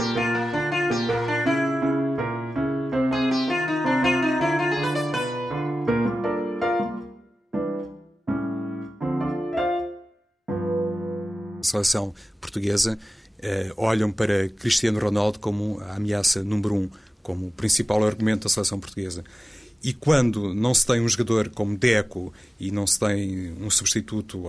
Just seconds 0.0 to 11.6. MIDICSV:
0, 0, Header, 1, 3, 480
1, 0, Start_track
1, 0, Tempo, 369458
1, 199, Time_signature, 4, 2, 24, 8
1, 15105, End_track
2, 0, Start_track
2, 0, Title_t, "Sitar"
2, 0, Program_c, 0, 104
2, 0, Note_on_c, 0, 67, 89
2, 199, Note_off_c, 0, 67, 0
2, 223, Note_on_c, 0, 65, 82
2, 444, Note_off_c, 0, 65, 0
2, 453, Note_on_c, 0, 58, 68
2, 678, Note_off_c, 0, 58, 0
2, 694, Note_on_c, 0, 62, 71
2, 918, Note_off_c, 0, 62, 0
2, 932, Note_on_c, 0, 65, 88
2, 1157, Note_off_c, 0, 65, 0
2, 1185, Note_on_c, 0, 67, 94
2, 1404, Note_off_c, 0, 67, 0
2, 1424, Note_on_c, 0, 58, 71
2, 1643, Note_off_c, 0, 58, 0
2, 1662, Note_on_c, 0, 62, 84
2, 1882, Note_off_c, 0, 62, 0
2, 1900, Note_on_c, 0, 64, 89
2, 2557, Note_off_c, 0, 64, 0
2, 4059, Note_on_c, 0, 68, 88
2, 4278, Note_off_c, 0, 68, 0
2, 4302, Note_on_c, 0, 67, 91
2, 4519, Note_off_c, 0, 67, 0
2, 4546, Note_on_c, 0, 65, 76
2, 4761, Note_off_c, 0, 65, 0
2, 4779, Note_on_c, 0, 63, 81
2, 4997, Note_off_c, 0, 63, 0
2, 5016, Note_on_c, 0, 62, 79
2, 5236, Note_off_c, 0, 62, 0
2, 5250, Note_on_c, 0, 65, 105
2, 5473, Note_off_c, 0, 65, 0
2, 5488, Note_on_c, 0, 63, 90
2, 5712, Note_off_c, 0, 63, 0
2, 5729, Note_on_c, 0, 64, 85
2, 5952, Note_off_c, 0, 64, 0
2, 5961, Note_on_c, 0, 65, 80
2, 6111, Note_off_c, 0, 65, 0
2, 6124, Note_on_c, 0, 68, 78
2, 6272, Note_off_c, 0, 68, 0
2, 6279, Note_on_c, 0, 71, 94
2, 6426, Note_off_c, 0, 71, 0
2, 6432, Note_on_c, 0, 74, 91
2, 6663, Note_off_c, 0, 74, 0
2, 6674, Note_on_c, 0, 71, 105
2, 7342, Note_off_c, 0, 71, 0
2, 15105, End_track
3, 0, Start_track
3, 0, Title_t, "Grand piano"
3, 0, Program_c, 1, 0
3, 0, Note_on_c, 1, 46, 80
3, 0, Note_on_c, 1, 58, 84
3, 0, Note_on_c, 1, 70, 78
3, 155, Note_off_c, 1, 46, 0
3, 157, Note_off_c, 1, 58, 0
3, 160, Note_off_c, 1, 70, 0
3, 200, Note_on_c, 1, 46, 79
3, 204, Note_on_c, 1, 58, 82
3, 210, Note_on_c, 1, 70, 88
3, 592, Note_off_c, 1, 46, 0
3, 595, Note_off_c, 1, 58, 0
3, 598, Note_off_c, 1, 70, 0
3, 686, Note_on_c, 1, 50, 60
3, 688, Note_on_c, 1, 62, 72
3, 690, Note_on_c, 1, 65, 67
3, 1075, Note_off_c, 1, 50, 0
3, 1076, Note_off_c, 1, 62, 0
3, 1078, Note_off_c, 1, 65, 0
3, 1169, Note_on_c, 1, 46, 76
3, 1171, Note_on_c, 1, 58, 77
3, 1177, Note_on_c, 1, 70, 74
3, 1360, Note_off_c, 1, 46, 0
3, 1362, Note_off_c, 1, 58, 0
3, 1365, Note_off_c, 1, 70, 0
3, 1412, Note_on_c, 1, 46, 87
3, 1412, Note_on_c, 1, 58, 78
3, 1420, Note_on_c, 1, 70, 88
3, 1798, Note_off_c, 1, 46, 0
3, 1798, Note_off_c, 1, 58, 0
3, 1803, Note_off_c, 1, 70, 0
3, 1882, Note_on_c, 1, 49, 68
3, 1888, Note_on_c, 1, 61, 78
3, 1893, Note_on_c, 1, 64, 71
3, 2272, Note_off_c, 1, 49, 0
3, 2275, Note_off_c, 1, 61, 0
3, 2279, Note_off_c, 1, 64, 0
3, 2362, Note_on_c, 1, 49, 78
3, 2364, Note_on_c, 1, 61, 78
3, 2371, Note_on_c, 1, 64, 79
3, 2752, Note_off_c, 1, 49, 0
3, 2753, Note_off_c, 1, 61, 0
3, 2757, Note_off_c, 1, 64, 0
3, 2832, Note_on_c, 1, 46, 82
3, 2838, Note_on_c, 1, 58, 75
3, 2843, Note_on_c, 1, 70, 86
3, 3225, Note_off_c, 1, 46, 0
3, 3229, Note_off_c, 1, 58, 0
3, 3232, Note_off_c, 1, 70, 0
3, 3321, Note_on_c, 1, 49, 73
3, 3321, Note_on_c, 1, 61, 73
3, 3324, Note_on_c, 1, 64, 82
3, 3710, Note_off_c, 1, 49, 0
3, 3711, Note_off_c, 1, 61, 0
3, 3712, Note_off_c, 1, 64, 0
3, 3793, Note_on_c, 1, 48, 85
3, 3802, Note_on_c, 1, 60, 94
3, 3806, Note_on_c, 1, 72, 85
3, 3989, Note_off_c, 1, 48, 0
3, 3994, Note_off_c, 1, 60, 0
3, 3996, Note_off_c, 1, 72, 0
3, 4041, Note_on_c, 1, 48, 82
3, 4043, Note_on_c, 1, 60, 84
3, 4046, Note_on_c, 1, 72, 81
3, 4430, Note_off_c, 1, 48, 0
3, 4431, Note_off_c, 1, 60, 0
3, 4433, Note_off_c, 1, 72, 0
3, 4515, Note_on_c, 1, 51, 62
3, 4519, Note_on_c, 1, 63, 67
3, 4522, Note_on_c, 1, 65, 67
3, 4906, Note_off_c, 1, 51, 0
3, 4909, Note_off_c, 1, 63, 0
3, 4910, Note_off_c, 1, 65, 0
3, 4990, Note_on_c, 1, 48, 79
3, 4994, Note_on_c, 1, 60, 75
3, 4998, Note_on_c, 1, 72, 73
3, 5187, Note_off_c, 1, 48, 0
3, 5189, Note_off_c, 1, 60, 0
3, 5191, Note_off_c, 1, 72, 0
3, 5226, Note_on_c, 1, 48, 93
3, 5229, Note_on_c, 1, 60, 89
3, 5232, Note_on_c, 1, 72, 91
3, 5621, Note_off_c, 1, 48, 0
3, 5623, Note_off_c, 1, 60, 0
3, 5624, Note_off_c, 1, 72, 0
3, 5706, Note_on_c, 1, 50, 77
3, 5711, Note_on_c, 1, 62, 75
3, 5712, Note_on_c, 1, 65, 79
3, 6101, Note_off_c, 1, 50, 0
3, 6104, Note_off_c, 1, 62, 0
3, 6105, Note_off_c, 1, 65, 0
3, 6184, Note_on_c, 1, 50, 77
3, 6188, Note_on_c, 1, 62, 80
3, 6190, Note_on_c, 1, 65, 79
3, 6580, Note_off_c, 1, 50, 0
3, 6582, Note_off_c, 1, 62, 0
3, 6583, Note_off_c, 1, 65, 0
3, 6662, Note_on_c, 1, 47, 85
3, 6664, Note_on_c, 1, 59, 88
3, 6672, Note_on_c, 1, 71, 83
3, 7059, Note_off_c, 1, 47, 0
3, 7060, Note_off_c, 1, 59, 0
3, 7065, Note_off_c, 1, 71, 0
3, 7151, Note_on_c, 1, 50, 81
3, 7152, Note_on_c, 1, 62, 73
3, 7159, Note_on_c, 1, 65, 80
3, 7545, Note_off_c, 1, 50, 0
3, 7545, Note_off_c, 1, 62, 0
3, 7549, Note_off_c, 1, 65, 0
3, 7632, Note_on_c, 1, 46, 92
3, 7635, Note_on_c, 1, 58, 84
3, 7639, Note_on_c, 1, 70, 93
3, 7828, Note_off_c, 1, 46, 0
3, 7830, Note_off_c, 1, 58, 0
3, 7833, Note_off_c, 1, 70, 0
3, 7862, Note_on_c, 1, 55, 59
3, 7867, Note_on_c, 1, 58, 49
3, 7873, Note_on_c, 1, 65, 61
3, 8103, Note_on_c, 1, 74, 80
3, 8110, Note_on_c, 1, 70, 65
3, 8111, Note_on_c, 1, 69, 71
3, 8112, Note_on_c, 1, 62, 67
3, 8551, Note_off_c, 1, 55, 0
3, 8554, Note_off_c, 1, 58, 0
3, 8554, Note_off_c, 1, 74, 0
3, 8557, Note_off_c, 1, 65, 0
3, 8558, Note_off_c, 1, 69, 0
3, 8558, Note_off_c, 1, 70, 0
3, 8559, Note_off_c, 1, 62, 0
3, 8594, Note_on_c, 1, 77, 101
3, 8597, Note_on_c, 1, 74, 73
3, 8598, Note_on_c, 1, 65, 81
3, 8601, Note_on_c, 1, 70, 76
3, 8818, Note_off_c, 1, 65, 0
3, 8827, Note_off_c, 1, 77, 0
3, 8828, Note_off_c, 1, 74, 0
3, 8828, Note_on_c, 1, 55, 45
3, 8830, Note_off_c, 1, 70, 0
3, 8836, Note_on_c, 1, 58, 41
3, 8837, Note_on_c, 1, 65, 53
3, 9046, Note_off_c, 1, 55, 0
3, 9051, Note_off_c, 1, 58, 0
3, 9052, Note_off_c, 1, 65, 0
3, 9785, Note_on_c, 1, 52, 58
3, 9792, Note_on_c, 1, 55, 53
3, 9798, Note_on_c, 1, 62, 66
3, 10110, Note_off_c, 1, 52, 0
3, 10114, Note_off_c, 1, 55, 0
3, 10116, Note_off_c, 1, 62, 0
3, 10748, Note_on_c, 1, 45, 52
3, 10760, Note_on_c, 1, 55, 50
3, 10762, Note_on_c, 1, 61, 58
3, 11438, Note_off_c, 1, 45, 0
3, 11444, Note_off_c, 1, 55, 0
3, 11445, Note_off_c, 1, 61, 0
3, 11701, Note_on_c, 1, 50, 60
3, 11711, Note_on_c, 1, 53, 49
3, 11718, Note_on_c, 1, 60, 68
3, 11959, Note_on_c, 1, 74, 71
3, 11960, Note_on_c, 1, 62, 58
3, 11964, Note_on_c, 1, 65, 62
3, 11965, Note_on_c, 1, 69, 58
3, 12029, Note_off_c, 1, 50, 0
3, 12035, Note_off_c, 1, 53, 0
3, 12038, Note_off_c, 1, 60, 0
3, 12378, Note_on_c, 1, 76, 65
3, 12406, Note_off_c, 1, 74, 0
3, 12407, Note_off_c, 1, 62, 0
3, 12409, Note_off_c, 1, 65, 0
3, 12409, Note_off_c, 1, 69, 0
3, 12413, Note_off_c, 1, 76, 0
3, 12436, Note_on_c, 1, 77, 89
3, 12439, Note_on_c, 1, 65, 73
3, 12440, Note_on_c, 1, 72, 64
3, 12442, Note_on_c, 1, 74, 65
3, 12671, Note_off_c, 1, 77, 0
3, 12672, Note_off_c, 1, 65, 0
3, 12673, Note_off_c, 1, 72, 0
3, 12674, Note_off_c, 1, 74, 0
3, 13620, Note_on_c, 1, 43, 56
3, 13628, Note_on_c, 1, 53, 53
3, 13636, Note_on_c, 1, 59, 65
3, 15105, Note_off_c, 1, 43, 0
3, 15105, Note_off_c, 1, 53, 0
3, 15105, Note_off_c, 1, 59, 0
3, 15105, End_track
0, 0, End_of_file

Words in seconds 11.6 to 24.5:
seleção portuguesa eh, olham para Cristiano Ronaldo como a ameaça número um, como o principal argumento da seleção portuguesa. E quando não se tem um jogador como Deco e não se tem um substituto